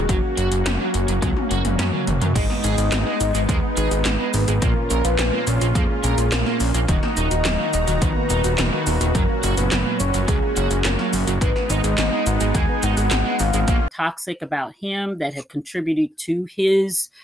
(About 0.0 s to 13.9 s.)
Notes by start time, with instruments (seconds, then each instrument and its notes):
Already playing: supersaw synth F#4, soft synth lead G#4
0.09 analog synth bass F#1, overdriven electric guitar F#3, supersaw synth A#3 C#4, soft synth lead F#4, kick, closed hi-hat
0.37 analog synth bass F#1, overdriven electric guitar F#4, closed hi-hat
0.52 analog synth bass F#1, closed hi-hat
0.65 analog synth bass F#1, overdriven electric guitar C#4, snare, closed hi-hat
0.80 overdriven electric guitar F#3
0.94 analog synth bass F#1, closed hi-hat
1.08 analog synth bass F#1, overdriven electric guitar F#3, closed hi-hat
1.22 analog synth bass C#2, overdriven electric guitar F#3, kick, closed hi-hat, high tom
1.37 high tom
1.51 analog synth bass F#1, overdriven electric guitar F#4, closed hi-hat
1.65 analog synth bass F#1, closed hi-hat, mid tom
1.79 analog synth bass F#2, overdriven electric guitar C#4, snare, closed hi-hat, mid tom
1.93 overdriven electric guitar F#3
2.07 analog synth bass F#1, closed hi-hat, mid tom
2.21 analog synth bass F#2, overdriven electric guitar F#3, closed hi-hat, mid tom
2.35 analog synth bass G#1, synth arpeggio sound G#3, supersaw synth G#3 B3 D#4, overdriven electric guitar G#3, soft synth lead D#5, kick, closed hi-hat, crash, cabasa
2.50 synth arpeggio sound B3, snare
2.64 analog synth bass G#1, synth arpeggio sound D#4, overdriven electric guitar G#4, closed hi-hat, cabasa
2.78 analog synth bass G#1, synth arpeggio sound G#4, closed hi-hat, cabasa
2.92 analog synth bass G#1, synth arpeggio sound G#3, overdriven electric guitar D#4, snare, clap, closed hi-hat, cabasa
3.06 overdriven electric guitar G#3, synth arpeggio sound B3
3.20 analog synth bass G#1, synth arpeggio sound D#4, closed hi-hat, cabasa
3.34 analog synth bass G#1, overdriven electric guitar G#3, synth arpeggio sound G#4, closed hi-hat, cabasa
3.49 analog synth bass D#2, overdriven electric guitar G#3, synth arpeggio sound G#3, soft synth lead B4, kick, closed hi-hat, cabasa
3.63 synth arpeggio sound B3
3.77 analog synth bass G#1, synth arpeggio sound D#4, overdriven electric guitar G#4, closed hi-hat, cabasa
3.91 analog synth bass G#1, synth arpeggio sound G#4, closed hi-hat, cabasa
4.05 analog synth bass G#1, synth arpeggio sound G#3, overdriven electric guitar D#4, snare, clap, closed hi-hat, cabasa
4.19 overdriven electric guitar G#3, synth arpeggio sound B3
4.34 analog synth bass G#1, synth arpeggio sound D#4, open hi-hat, cabasa
4.48 analog synth bass G#1, overdriven electric guitar G#3, synth arpeggio sound G#4, closed hi-hat, cabasa
4.62 analog synth bass A#1, supersaw synth A#2 C#4 F4, synth arpeggio sound F3, overdriven electric guitar A#3, soft synth lead A#4, kick, closed hi-hat, cabasa
4.76 synth arpeggio sound A#3
4.90 analog synth bass A#1, synth arpeggio sound C#4, overdriven electric guitar A#4, closed hi-hat, cabasa
5.04 analog synth bass A#1, synth arpeggio sound F4, soft synth lead B4, closed hi-hat, cabasa
5.19 analog synth bass A#1, synth arpeggio sound F3, overdriven electric guitar F4, snare, clap, closed hi-hat, cabasa
5.33 overdriven electric guitar A#3, synth arpeggio sound A#3
5.47 analog synth bass A#1, synth arpeggio sound C#4, soft synth lead C#5, closed hi-hat, cabasa
5.61 analog synth bass A#1, overdriven electric guitar A#3, synth arpeggio sound F4, closed hi-hat, cabasa
5.75 analog synth bass F2, synth arpeggio sound F3, overdriven electric guitar A#3, soft synth lead G#4, kick, closed hi-hat, cabasa
5.90 synth arpeggio sound A#3
6.04 analog synth bass A#1, synth arpeggio sound C#4, overdriven electric guitar A#4, closed hi-hat, cabasa
6.18 analog synth bass A#1, synth arpeggio sound F4, closed hi-hat, cabasa
6.32 analog synth bass A#1, synth arpeggio sound F3, overdriven electric guitar F4, soft synth lead A#4, snare, clap, closed hi-hat, cabasa
6.46 overdriven electric guitar A#3, synth arpeggio sound A#3, snare
6.60 analog synth bass A#1, synth arpeggio sound C#4, open hi-hat, cabasa
6.74 analog synth bass A#1, overdriven electric guitar A#3, synth arpeggio sound F4, closed hi-hat, cabasa
6.88 analog synth bass D#1, overdriven electric guitar D#3, supersaw synth D#3 D#4 F#4 A#5, synth arpeggio sound F#3, soft synth lead D#5, kick, closed hi-hat, cabasa
7.03 synth arpeggio sound A#3, snare
7.17 analog synth bass D#1, synth arpeggio sound D#4, overdriven electric guitar D#4, closed hi-hat, cabasa
7.31 analog synth bass D#1, synth arpeggio sound F#4, closed hi-hat, cabasa
7.45 analog synth bass D#1, synth arpeggio sound F#3, overdriven electric guitar A#3, snare, clap, closed hi-hat, cabasa
7.59 overdriven electric guitar D#3, synth arpeggio sound A#3
7.73 analog synth bass D#1, synth arpeggio sound D#4, closed hi-hat, cabasa
7.87 analog synth bass D#1, overdriven electric guitar D#3, synth arpeggio sound F#4, closed hi-hat, cabasa
8.02 analog synth bass A#1, overdriven electric guitar D#3, synth arpeggio sound F#3, soft synth lead B4, kick, closed hi-hat, cabasa
8.16 synth arpeggio sound A#3
8.30 analog synth bass D#1, synth arpeggio sound D#4, overdriven electric guitar D#4, closed hi-hat, cabasa
8.44 analog synth bass D#1, synth arpeggio sound F#4, closed hi-hat, cabasa
8.58 analog synth bass D#1, synth arpeggio sound F#3, overdriven electric guitar A#3, snare, clap, closed hi-hat, cabasa
8.73 overdriven electric guitar D#3, synth arpeggio sound A#3
8.87 analog synth bass D#1, synth arpeggio sound D#4, open hi-hat, cabasa
9.01 analog synth bass D#1, overdriven electric guitar D#3, synth arpeggio sound F#4, closed hi-hat, cabasa
9.15 analog synth bass F#1, supersaw synth A#2 C#4, synth arpeggio sound F#3, overdriven electric guitar F#3, soft synth lead A#4, kick, closed hi-hat, cabasa
9.29 synth arpeggio sound A#3
9.43 analog synth bass F#1, synth arpeggio sound C#4, overdriven electric guitar F#4, closed hi-hat, cabasa
9.57 analog synth bass F#1, synth arpeggio sound F#4, soft synth lead B4, closed hi-hat, cabasa
9.72 analog synth bass F#1, synth arpeggio sound F#3, overdriven electric guitar C#4, snare, clap, closed hi-hat, cabasa
9.86 overdriven electric guitar F#3, synth arpeggio sound A#3
10.00 analog synth bass F#1, synth arpeggio sound C#4, soft synth lead C#5, closed hi-hat, cabasa
10.14 analog synth bass F#1, overdriven electric guitar F#3, synth arpeggio sound F#4, closed hi-hat, cabasa
10.28 analog synth bass C#2, synth arpeggio sound F#3, overdriven electric guitar F#3, soft synth lead G#4, kick, closed hi-hat, cabasa
10.42 synth arpeggio sound A#3
10.56 analog synth bass F#1, synth arpeggio sound C#4, overdriven electric guitar F#4, closed hi-hat, cabasa
10.71 analog synth bass F#1, synth arpeggio sound F#4, closed hi-hat, cabasa
10.85 analog synth bass F#1, synth arpeggio sound F#3, overdriven electric guitar C#4, soft synth lead A#4, snare, clap, closed hi-hat, cabasa
10.99 overdriven electric guitar F#3, synth arpeggio sound A#3, snare
11.13 analog synth bass F#1, synth arpeggio sound C#4, open hi-hat, cabasa
11.27 analog synth bass F#1, overdriven electric guitar F#3, synth arpeggio sound F#4, closed hi-hat, cabasa
11.41 analog synth bass G#1, supersaw synth G#3 B3 D#4, synth arpeggio sound G#3, overdriven electric guitar G#3, soft synth lead B4, kick, closed hi-hat, cabasa
11.55 synth arpeggio sound B3, snare
11.70 analog synth bass G#1, overdriven electric guitar D#4, synth arpeggio sound D#4, soft synth lead D#5, closed hi-hat, cabasa
11.84 analog synth bass G#1, synth arpeggio sound G#4, closed hi-hat, cabasa
11.98 analog synth bass G#1, synth arpeggio sound G#3, overdriven electric guitar D#4, snare, clap, closed hi-hat, cabasa
12.12 overdriven electric guitar G#3, synth arpeggio sound B3
12.26 analog synth bass G#1, synth arpeggio sound D#4, soft synth lead F#5, closed hi-hat, cabasa
12.40 analog synth bass G#1, overdriven electric guitar G#3, synth arpeggio sound G#4, closed hi-hat, cabasa
12.54 analog synth bass D#2, overdriven electric guitar G#3, synth arpeggio sound G#3, soft synth lead G#5, kick, closed hi-hat, cabasa
12.69 synth arpeggio sound B3
12.83 analog synth bass G#1, overdriven electric guitar D#4, synth arpeggio sound D#4, soft synth lead F#5, closed hi-hat, cabasa
12.97 analog synth bass G#1, synth arpeggio sound G#4, closed hi-hat, cabasa
13.11 analog synth bass G#1, synth arpeggio sound G#3, overdriven electric guitar D#4, snare, clap, closed hi-hat, cabasa
13.25 overdriven electric guitar G#3, synth arpeggio sound B3
13.39 analog synth bass G#1, synth arpeggio sound D#4, soft synth lead F5, open hi-hat, cabasa
13.53 analog synth bass G#1, overdriven electric guitar G#3, synth arpeggio sound G#4, closed hi-hat, cabasa
13.68 analog synth bass A#1, synth arpeggio sound F3, overdriven electric guitar A#3, supersaw synth A#3 C#4 F4, kick, closed hi-hat, cabasa
13.82 synth arpeggio sound A#3